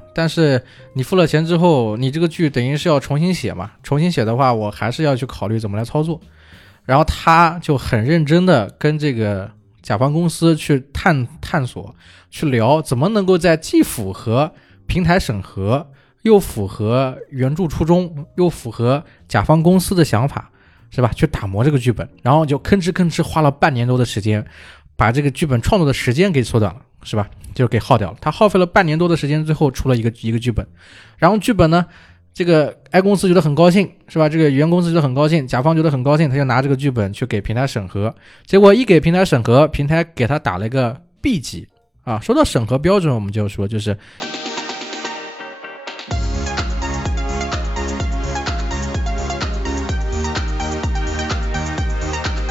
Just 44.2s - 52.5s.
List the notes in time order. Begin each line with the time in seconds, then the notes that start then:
Already playing: D#2 D#3 G4 A#4, riser
44.21 D#3 G3 A#3 D#4 G4 D#5 G5, kick, snare, closed hi-hat, shaker
44.34 snare, closed hi-hat, shaker
44.46 snare, open hi-hat
44.57 D#3 G3 A#3 D#4 G4 D#5 A#5, snare, closed hi-hat, shaker
44.69 D#3 G3 A#3 D#4 G4 D#5 G5, kick, snare, closed hi-hat, shaker
44.81 snare, shaker
44.93 snare, open hi-hat
45.04 D#3 G3 A#3 D#4 G4 D#5 A#5, snare, closed hi-hat, shaker
45.16 D#3 G3 A#3 G4, swell
45.39 D#3 G3 A#3 G4
45.63 D#3 G3 A#3 G4
45.87 D#3 G3 A#3 G4, snare
45.99 snare
46.11 C#3 G#3 C#4 F4 G#4 C#5 F5, kick, closed hi-hat, crash, sub drop, shaker
46.23 closed hi-hat, shaker
46.35 C#2, open hi-hat
46.46 G#3 C#4 F4 C#5 G#5, closed hi-hat, shaker
46.58 G#3 C#4 F4 C#5 F5, kick, clap, closed hi-hat, shaker
46.70 closed hi-hat, shaker
46.82 C#2 G#3 C#4 F4 C#5 A#5, open hi-hat
46.94 closed hi-hat, shaker
47.05 G#3 C#4 F4 C#5 G#5, kick, closed hi-hat, shaker
47.17 G#3 C#4 F4 C#5 F5, closed hi-hat, shaker
47.29 C#2, open hi-hat
47.41 G#3 C#4 F4 C#5 F5, closed hi-hat, shaker
47.53 G#3 C#4 F4 C#5 D#5, kick, clap, closed hi-hat, shaker
47.65 shaker
47.76 C#2 G#3 C#4 F4 C#5 A#5, open hi-hat
47.88 closed hi-hat, shaker
48.00 G#3 C#4 F4 G4 C#5 F5, kick, closed hi-hat, shaker
48.12 closed hi-hat, shaker
48.24 C#2, open hi-hat
48.35 G#3 C#4 F4 C#5 G#5, closed hi-hat, shaker
48.47 G#3 C#4 F4 C#5 F5, kick, clap, closed hi-hat, shaker
48.59 clap, closed hi-hat, shaker
48.71 C#2 G#3 C#4 F4 C#5 A#5, open hi-hat
48.83 closed hi-hat, shaker
48.94 G#3 C#4 F4 C#5 G#5, kick, closed hi-hat, shaker
49.06 G#3 C#4 F4 C#5 F5, closed hi-hat, shaker
49.18 C#2, open hi-hat
49.30 G#3 C#4 F4 C#5 F5, closed hi-hat, shaker
49.42 G#3 C#4 F4 C#5 D#5, kick, clap, closed hi-hat, shaker
49.54 shaker
49.65 C#2 G#3 C#4 F4 C#5 A#5, open hi-hat
49.77 closed hi-hat, shaker
49.89 D#3 A#3 D#4 G4 A#4 D#5 G5, kick, closed hi-hat, shaker
50.01 closed hi-hat, shaker
50.13 D#2, open hi-hat
50.24 A#3 D#4 G4 D#5 A#5, closed hi-hat, shaker
50.36 A#3 D#4 G4 D#5 G5, kick, clap, closed hi-hat, shaker
50.48 closed hi-hat, shaker
50.60 D#2 A#3 D#4 G4 D#5 G5, open hi-hat
50.72 closed hi-hat, shaker
50.83 A#3 D#4 G4 D#5 A#5, kick, closed hi-hat, shaker
50.95 A#3 D#4 G4 D#5 G5, closed hi-hat, shaker
51.07 D#2, open hi-hat
51.19 A#3 D#4 G4 D#5 G5, closed hi-hat, shaker
51.31 A#3 D#4 G4 D#5 F5, kick, clap, closed hi-hat, shaker
51.42 shaker
51.54 D#2 A#3 D#4 G4 D#5 G5, open hi-hat
51.66 closed hi-hat, shaker
51.78 A#3 D#4 G4 C5 D#5 G5, kick, closed hi-hat, shaker
51.90 closed hi-hat, shaker
52.01 D#2, open hi-hat
52.13 A#3 D#4 G4 D#5 A#5, closed hi-hat, shaker
52.25 A#3 D#4 G4 D#5 G5, kick, clap, closed hi-hat, shaker
52.37 clap, closed hi-hat, shaker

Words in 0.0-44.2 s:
但是你付了钱之后，你这个剧等于是要重新写嘛？重新写的话，我还是要去考虑怎么来操作。”然后他就很认真的跟这个甲方公司去探探索，去聊怎么能够在既符合平台审核。又符合原著初衷，又符合甲方公司的想法，是吧？去打磨这个剧本，然后就吭哧吭哧花了半年多的时间，把这个剧本创作的时间给缩短了，是吧？就给耗掉了。他耗费了半年多的时间，最后出了一个一个剧本。然后剧本呢，这个 A 公司觉得很高兴，是吧？这个原公司觉得很高兴，甲方觉得很高兴，他就拿这个剧本去给平台审核。结果一给平台审核，平台给他打了一个 B 级 啊。说到审核标准，我们就说就是。